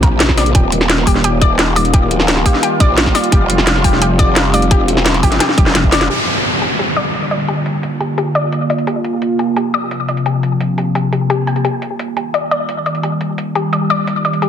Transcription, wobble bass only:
0.00 0.53 A#1 loud
0.55 1.06 D#1 loud
1.07 2.04 D#1 loud
2.04 2.31 D1 loud
2.31 2.44 C#1 loud
2.80 3.14 A#1 loud
3.32 3.83 F1 loud
3.84 4.81 F1 loud
4.81 5.08 E1 loud
5.08 5.22 D#1 loud
5.23 5.39 G1 loud
5.58 6.08 F1 loud

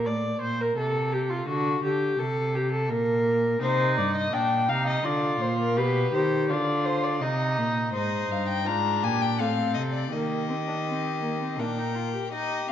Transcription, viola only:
0.06 0.41 D5 medium
0.41 0.62 C5 medium
0.60 0.77 A#4 medium
0.77 1.14 A4 medium
1.12 1.31 G4 medium
1.30 1.47 F4 medium
1.48 1.83 F#4 medium
1.83 2.20 G4 medium
2.19 2.56 A4 medium
2.55 2.71 G4 medium
2.72 2.91 A4 medium
2.90 3.61 A#4 medium
3.62 4.32 D#4 medium
4.33 4.68 D4 medium
4.69 5.05 D#4 medium
5.04 5.78 F4 medium
5.77 6.12 G4 medium
6.13 6.51 G4 medium
6.49 7.23 F4 medium
7.21 7.94 D#4 medium
7.94 8.69 D#4 medium
8.68 9.42 D4 medium
9.40 10.12 C4 medium
10.12 10.48 A#3 medium
10.49 10.56 C4 soft
10.67 10.75 D4 medium
10.86 11.22 C4 medium
11.22 11.29 A#3 medium
11.41 11.61 C4 medium
11.59 11.79 D4 medium
11.77 11.96 D#4 medium
11.95 12.13 F4 medium
12.14 12.32 G4 medium
12.32 12.66 D#4 medium

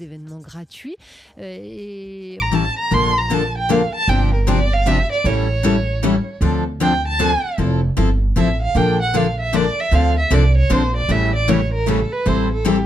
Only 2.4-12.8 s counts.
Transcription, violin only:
2.41 2.56 A#5 medium
2.55 2.78 A5 medium
2.79 2.96 A#5 loud
2.94 3.19 C6 loud
3.18 3.35 A#5 loud
3.33 3.56 A5 medium
3.58 3.73 G5 medium
3.71 3.95 F5 medium
3.95 4.11 A5 loud
4.09 4.33 G5 loud
4.34 4.50 A#4 medium
4.48 4.75 D5 loud
4.74 4.89 F5 loud
4.87 5.11 E5 loud
5.12 5.28 D5 loud
5.27 6.42 C#5 medium
6.83 7.04 G5 loud
7.08 7.49 A5 loud
8.38 8.60 E5 medium
8.62 8.78 F5 medium
8.77 9.01 G5 medium
9.02 9.18 F#5 medium
9.16 9.40 F5 medium
9.40 9.57 E5 medium
9.56 9.82 D5 medium
9.80 9.96 E5 loud
9.95 10.18 F5 loud
10.19 10.36 E5 medium
10.34 10.57 D5 medium
10.58 10.73 C#5 medium
10.72 10.96 C5 medium
10.97 11.13 D5 medium
11.12 11.35 E5 medium
11.35 11.51 D5 medium
11.49 11.73 C#5 medium
11.74 11.90 A#4 medium
11.89 12.14 A4 medium
12.13 12.29 B4 medium
12.27 12.51 C5 medium
12.52 12.69 A4 medium
12.68 12.85 G4 medium

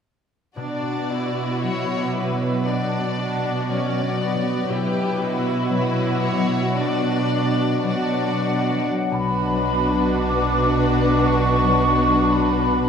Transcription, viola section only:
0.56 1.07 D4 soft
1.10 2.67 E4 soft
2.67 3.18 D4 soft
3.19 3.68 D4 soft
3.69 4.19 C#4 soft
4.20 4.70 B3 soft
4.70 6.75 E4 soft
6.76 7.85 D4 soft
7.86 8.88 D4 soft
9.12 12.88 D4 soft

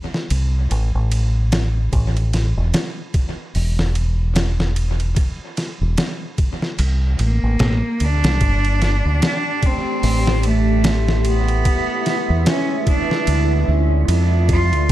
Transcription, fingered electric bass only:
0.31 0.67 C2 medium
0.71 0.92 A1 medium
0.95 1.89 A1 medium
1.93 2.52 A1 medium
2.57 2.72 E1 loud
3.55 5.14 E1 medium
5.81 5.96 E1 medium
6.79 7.16 C2 medium
7.19 7.40 A1 medium
7.43 7.59 A1 medium
7.60 7.81 A1 medium
8.01 8.22 D2 medium
8.24 8.39 C2 medium
8.41 9.01 G1 medium
9.05 9.20 D2 medium
10.04 11.62 A1 loud
12.30 12.45 E2 loud
13.28 13.64 D2 medium
13.68 14.05 D2 medium
14.08 14.73 F2 loud
14.73 14.88 D2 medium

